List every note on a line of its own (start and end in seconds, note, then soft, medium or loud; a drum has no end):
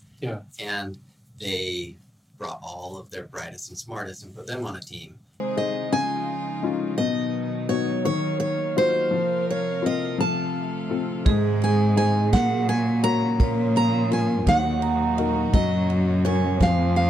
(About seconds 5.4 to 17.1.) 5.40 5.91 C3 medium
5.40 5.91 D#3 medium
5.40 5.89 G#3 medium
5.40 6.95 G#3 medium
5.40 8.02 D#4 medium
5.40 5.91 G#4 medium
5.40 5.59 C5 medium
5.56 5.91 D#4 medium
5.56 5.91 G#4 soft
5.56 5.91 C5 medium
5.56 5.93 D#5 medium
5.91 6.97 C#3 medium
5.91 6.96 C#3 medium
5.91 6.97 F3 medium
5.91 6.97 F4 medium
5.91 6.68 G#5 loud
6.63 6.97 C#4 medium
6.63 6.97 D#4 medium
6.63 6.98 F4 medium
6.98 8.02 B2 medium
6.98 8.05 B2 medium
6.98 8.04 D#3 medium
6.98 9.10 F#3 medium
6.98 7.69 D#5 loud
7.69 8.04 B3 medium
7.69 8.04 D#4 medium
7.69 8.04 F#4 medium
7.69 8.04 C#5 medium
8.05 9.09 D#3 medium
8.05 9.12 D#3 medium
8.05 10.18 A#3 medium
8.05 8.39 C#5 loud
8.05 11.23 F5 medium
8.40 8.77 C#5 medium
8.76 9.11 D#4 medium
8.76 9.11 F4 medium
8.76 9.11 F#4 medium
8.76 9.44 C5 loud
9.11 12.29 C3 medium
9.11 10.15 F3 medium
9.11 10.18 F3 medium
9.11 10.18 A#4 medium
9.50 9.86 C#5 medium
9.82 10.17 C4 medium
9.82 10.17 F4 soft
9.82 10.17 A#4 medium
9.86 10.20 D#5 loud
10.18 11.22 F3 medium
10.18 11.25 F3 medium
10.18 11.25 A3 medium
10.18 11.25 A4 medium
10.18 10.96 A5 loud
10.89 11.24 C4 medium
10.89 11.25 F4 soft
10.89 11.25 A4 medium
11.25 12.34 G#2 loud
11.25 12.32 D#3 medium
11.25 12.29 G#3 medium
11.25 12.32 G#3 medium
11.25 12.32 D#4 medium
11.25 12.64 G#4 medium
11.25 12.32 G#4 medium
11.25 kick loud
11.25 ride medium
11.62 11.96 G#5 medium
11.62 ride medium
11.96 12.31 D#4 medium
11.96 12.31 G#4 soft
11.96 12.32 C5 medium
11.96 12.32 G#5 loud
11.96 ride medium
12.32 13.35 A#2 loud
12.32 13.39 A#2 medium
12.32 14.45 C#3 medium
12.32 13.39 F#3 medium
12.32 13.36 A#3 medium
12.32 14.45 C#4 medium
12.32 13.39 F#4 medium
12.32 12.68 F#5 medium
12.32 kick medium
12.32 snare medium
12.32 ride medium
12.69 13.02 G#5 loud
12.69 ride medium
13.03 13.38 F#4 medium
13.03 13.38 A#4 medium
13.03 13.38 C#5 medium
13.03 13.76 A#5 loud
13.03 ride medium
13.39 14.48 A#2 loud
13.39 16.57 A#2 medium
13.39 14.45 F3 medium
13.39 14.43 A#3 medium
13.39 14.45 F4 medium
13.39 14.78 C#5 medium
13.39 kick loud
13.39 ride medium
13.76 14.13 A#5 loud
13.76 ride medium
14.11 14.45 F4 soft
14.11 14.46 A#4 medium
14.11 14.46 C#5 medium
14.11 14.48 G#5 medium
14.11 ride medium
14.47 15.49 D#2 loud
14.47 15.52 D#3 medium
14.47 15.50 D#3 medium
14.47 16.58 F#3 medium
14.47 15.52 D#4 medium
14.47 16.58 F#4 medium
14.47 15.23 F#5 loud
14.47 kick medium
14.47 snare medium
14.47 ride medium
14.82 15.85 A#5 medium
14.82 ride medium
15.18 15.52 D#4 medium
15.18 15.52 F#4 medium
15.18 15.53 A#4 medium
15.18 ride medium
15.53 16.62 F#2 loud
15.53 16.58 C#3 medium
15.53 16.57 F#3 medium
15.53 16.59 C#4 medium
15.53 16.24 D#5 loud
15.53 kick loud
15.53 ride medium
15.90 ride medium
16.25 16.60 C#4 soft
16.25 16.60 F#4 medium
16.25 16.60 A#4 medium
16.25 16.61 C#5 medium
16.25 16.92 G#5 medium
16.25 ride medium
16.59 17.09 F2 loud
16.59 17.09 A2 medium
16.59 17.09 C3 medium
16.59 17.09 F3 medium
16.59 17.09 C4 medium
16.59 17.09 F4 medium
16.59 16.95 F5 medium
16.59 kick medium
16.59 snare medium
16.59 ride medium
16.96 17.09 F5 medium
16.96 ride medium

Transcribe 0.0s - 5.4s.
Yeah. And they brought all of their brightest and smartest and put them on a team.